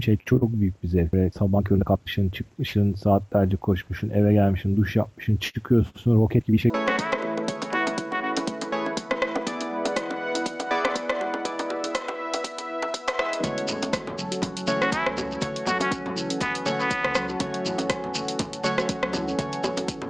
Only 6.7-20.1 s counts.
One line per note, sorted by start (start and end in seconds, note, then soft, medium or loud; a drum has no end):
6.70 9.43 A3 medium
6.70 7.46 A3 loud
6.70 6.86 C#4 medium
6.70 13.40 E4 medium
6.70 7.46 E4 medium
6.70 7.46 G#4 medium
6.70 13.40 B4 medium
6.74 7.46 C#5 loud
6.88 6.97 F#4 medium
6.88 cross-stick medium
6.88 low bongo medium
6.98 7.11 A3 medium
6.98 7.13 E4 medium
6.98 kick loud
6.98 closed hi-hat medium
7.12 cross-stick medium
7.12 low bongo medium
7.22 7.36 E3 medium
7.22 high bongo medium
7.37 7.47 A4 medium
7.37 low bongo medium
7.48 8.70 A3 medium
7.48 8.70 E4 medium
7.48 8.70 G#4 medium
7.48 8.70 C#5 medium
7.48 kick loud
7.48 closed hi-hat medium
7.62 closed hi-hat soft
7.62 low bongo medium
7.73 7.86 E4 medium
7.73 7.84 F#4 medium
7.73 high bongo loud
7.87 closed hi-hat soft
7.87 low bongo medium
7.98 8.11 E4 medium
7.98 kick loud
7.98 closed hi-hat medium
8.12 8.19 F#4 medium
8.12 low bongo medium
8.23 8.35 C#4 medium
8.23 8.32 F#4 medium
8.37 closed hi-hat soft
8.37 low bongo medium
8.47 8.60 A3 loud
8.47 kick loud
8.47 closed hi-hat medium
8.61 closed hi-hat soft
8.61 low bongo medium
8.72 8.85 E3 medium
8.72 8.87 A3 loud
8.72 8.87 E4 medium
8.72 8.87 G#4 medium
8.72 8.87 C#5 loud
8.86 8.96 A4 medium
8.86 low bongo medium
8.97 kick loud
8.97 closed hi-hat medium
9.11 cross-stick medium
9.11 low bongo medium
9.22 9.34 E4 medium
9.22 cross-stick medium
9.36 low bongo medium
9.46 9.59 B3 medium
9.46 10.68 B3 medium
9.46 10.68 E4 medium
9.46 10.68 G#4 medium
9.46 10.68 D5 loud
9.46 11.43 F#5 medium
9.46 kick loud
9.46 closed hi-hat medium
9.61 closed hi-hat soft
9.61 low bongo medium
9.71 9.84 G#3 medium
9.85 closed hi-hat soft
9.85 low bongo medium
9.96 10.09 E3 loud
9.96 kick loud
9.96 cross-stick medium
9.96 closed hi-hat medium
10.10 low bongo medium
10.21 10.33 B2 medium
10.35 10.45 E4 medium
10.35 closed hi-hat soft
10.35 low bongo medium
10.46 kick loud
10.46 closed hi-hat medium
10.60 closed hi-hat soft
10.60 low bongo medium
10.70 10.83 B3 medium
10.70 11.43 B3 loud
10.70 11.43 E4 loud
10.70 11.43 G#4 medium
10.70 11.43 D5 loud
10.85 cross-stick medium
10.85 low bongo medium
10.95 11.08 B3 medium
10.95 kick loud
10.95 closed hi-hat medium
11.09 cross-stick medium
11.09 low bongo medium
11.20 11.33 G#3 medium
11.20 high bongo medium
11.34 low bongo medium
11.45 11.58 E3 loud
11.45 12.67 B3 medium
11.45 12.67 E4 medium
11.45 12.67 G#4 medium
11.45 12.67 D5 medium
11.45 13.42 E5 medium
11.45 kick loud
11.45 closed hi-hat medium
11.59 closed hi-hat soft
11.59 low bongo loud
11.70 11.83 B2 medium
11.70 high bongo loud
11.83 11.94 E4 medium
11.83 closed hi-hat soft
11.83 low bongo medium
11.95 kick loud
11.95 cross-stick medium
11.95 closed hi-hat medium
12.08 high bongo medium
12.08 low bongo medium
12.19 12.32 B3 medium
12.34 closed hi-hat soft
12.34 low bongo medium
12.44 12.57 B3 medium
12.44 kick loud
12.44 closed hi-hat medium
12.58 closed hi-hat soft
12.58 low bongo medium
12.69 12.82 E3 loud
12.82 12.94 E4 medium
12.82 low bongo medium
12.94 13.06 B3 loud
12.94 kick loud
12.94 closed hi-hat medium
13.08 cross-stick medium
13.08 closed hi-hat soft
13.08 low bongo loud
13.19 13.32 G#3 loud
13.19 13.33 B3 medium
13.19 13.33 E4 medium
13.19 13.33 G#4 medium
13.19 13.33 E5 medium
13.19 cross-stick medium
13.33 13.43 B3 medium
13.33 closed hi-hat soft
13.33 low bongo medium
13.44 13.54 F#1 loud
13.44 14.65 A3 medium
13.44 20.09 C#4 medium
13.44 14.65 C#4 medium
13.44 20.09 F#4 medium
13.44 14.65 F#4 medium
13.44 20.09 A4 medium
13.44 14.65 C#5 loud
13.44 kick loud
13.44 closed hi-hat medium
13.44 low bongo medium
13.44 high conga loud
13.44 shekere medium
13.58 closed hi-hat soft
13.68 low conga medium
13.68 shekere medium
13.82 14.13 F#1 medium
13.82 closed hi-hat soft
13.82 low bongo medium
13.82 shekere soft
13.93 kick loud
13.93 cross-stick medium
13.93 closed hi-hat medium
13.93 shekere medium
14.07 low conga loud
14.18 14.28 F#1 medium
14.18 14.25 F#3 medium
14.18 high conga medium
14.18 shekere medium
14.31 14.42 F#4 loud
14.31 closed hi-hat soft
14.31 shekere soft
14.42 14.55 C#4 medium
14.42 kick loud
14.42 closed hi-hat medium
14.42 low bongo medium
14.42 low conga loud
14.42 shekere medium
14.56 14.64 F#1 loud
14.56 14.62 F#3 medium
14.56 closed hi-hat soft
14.56 shekere soft
14.67 14.80 E3 loud
14.67 15.39 A3 loud
14.67 15.39 C#4 medium
14.67 15.39 F#4 medium
14.67 15.39 C#5 loud
14.67 high conga loud
14.67 shekere medium
14.81 14.91 C#4 loud
14.81 14.90 F#4 medium
14.81 cross-stick medium
14.81 shekere soft
14.92 15.07 E4 medium
14.92 kick loud
14.92 closed hi-hat medium
14.92 shekere medium
15.06 15.37 C#2 loud
15.06 cross-stick medium
15.17 high bongo medium
15.17 low conga loud
15.17 shekere medium
15.31 shekere soft
15.41 15.52 F#1 loud
15.41 16.63 A3 medium
15.41 16.63 C#4 medium
15.41 16.63 F#4 medium
15.41 16.63 C#5 loud
15.41 kick loud
15.41 closed hi-hat medium
15.41 low bongo medium
15.41 high conga loud
15.41 shekere medium
15.56 closed hi-hat soft
15.66 15.74 F#3 medium
15.66 15.78 F#4 medium
15.66 high bongo loud
15.66 low conga loud
15.66 shekere medium
15.80 16.11 F#1 medium
15.80 15.92 C#4 medium
15.80 15.90 F#4 loud
15.80 closed hi-hat soft
15.80 low bongo medium
15.80 shekere soft
15.91 16.04 C#4 medium
15.91 kick loud
15.91 closed hi-hat medium
15.91 shekere medium
16.05 16.11 F#3 medium
16.05 low conga loud
16.16 16.26 F#1 medium
16.16 16.28 E3 loud
16.16 high conga medium
16.16 shekere loud
16.30 16.40 C#4 loud
16.30 closed hi-hat soft
16.30 shekere soft
16.41 16.56 B3 medium
16.41 kick loud
16.41 closed hi-hat medium
16.41 low bongo medium
16.41 low conga loud
16.41 shekere soft
16.55 16.63 F#1 loud
16.55 closed hi-hat soft
16.55 shekere soft
16.66 16.80 A3 medium
16.66 16.80 C#4 medium
16.66 16.80 F#4 medium
16.66 16.80 C#5 loud
16.66 low bongo medium
16.66 high conga loud
16.66 low conga medium
16.66 shekere loud
16.80 17.30 B3 loud
16.80 shekere soft
16.90 kick loud
16.90 closed hi-hat medium
16.90 shekere medium
17.04 17.35 C#2 medium
17.04 cross-stick medium
17.04 high conga medium
17.15 17.23 F#3 medium
17.15 cross-stick loud
17.15 shekere medium
17.29 17.39 F#4 loud
17.29 shekere soft
17.40 17.50 F#1 loud
17.40 18.62 A3 medium
17.40 17.53 C#4 medium
17.40 18.62 C#4 medium
17.40 18.62 F#4 medium
17.40 18.62 C#5 loud
17.40 kick loud
17.40 closed hi-hat medium
17.40 low bongo medium
17.40 high conga loud
17.40 shekere soft
17.54 17.60 F#3 medium
17.54 closed hi-hat soft
17.65 17.78 E3 loud
17.65 low conga medium
17.65 shekere medium
17.78 18.10 F#1 medium
17.78 17.89 C#4 loud
17.78 closed hi-hat soft
17.78 low bongo medium
17.78 shekere soft
17.90 kick loud
17.90 cross-stick medium
17.90 closed hi-hat medium
17.90 shekere medium
18.04 low conga loud
18.15 18.25 F#1 medium
18.15 high conga medium
18.15 shekere loud
18.28 closed hi-hat soft
18.28 shekere soft
18.39 kick loud
18.39 closed hi-hat medium
18.39 low bongo medium
18.39 low conga loud
18.39 shekere medium
18.53 18.61 F#1 loud
18.53 closed hi-hat soft
18.53 shekere soft
18.64 18.72 F#3 medium
18.64 19.36 A3 loud
18.64 19.36 C#4 medium
18.64 19.36 F#4 medium
18.64 19.36 C#5 loud
18.64 high conga loud
18.64 shekere loud
18.78 18.88 F#4 loud
18.78 cross-stick medium
18.78 shekere soft
18.89 19.02 C#4 medium
18.89 kick loud
18.89 closed hi-hat medium
18.89 shekere medium
19.03 19.34 C#2 medium
19.03 19.09 F#3 medium
19.03 cross-stick medium
19.13 19.26 E3 loud
19.13 high bongo medium
19.13 low conga loud
19.13 shekere medium
19.28 19.38 C#4 loud
19.28 shekere soft
19.39 19.49 F#1 loud
19.39 20.09 A3 medium
19.39 20.09 C#4 medium
19.39 20.09 F#4 medium
19.39 20.09 C#5 medium
19.39 kick loud
19.39 closed hi-hat medium
19.39 low bongo medium
19.39 high conga loud
19.39 shekere medium
19.52 closed hi-hat soft
19.52 shekere soft
19.63 high bongo loud
19.63 low conga medium
19.63 shekere medium
19.77 20.08 F#1 medium
19.77 closed hi-hat soft
19.77 low bongo medium
19.77 shekere soft
19.88 kick loud
19.88 closed hi-hat medium
19.88 shekere medium
20.02 high bongo medium
20.02 low conga loud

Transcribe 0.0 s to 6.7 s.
Şey çok büyük bir zevk. Böyle sabah köründe kalkmışsın, çıkmışsın, saatlerce koşmuşsun, eve gelmişsin, duş yapmışsın, çıkıyorsun, roket gibi işe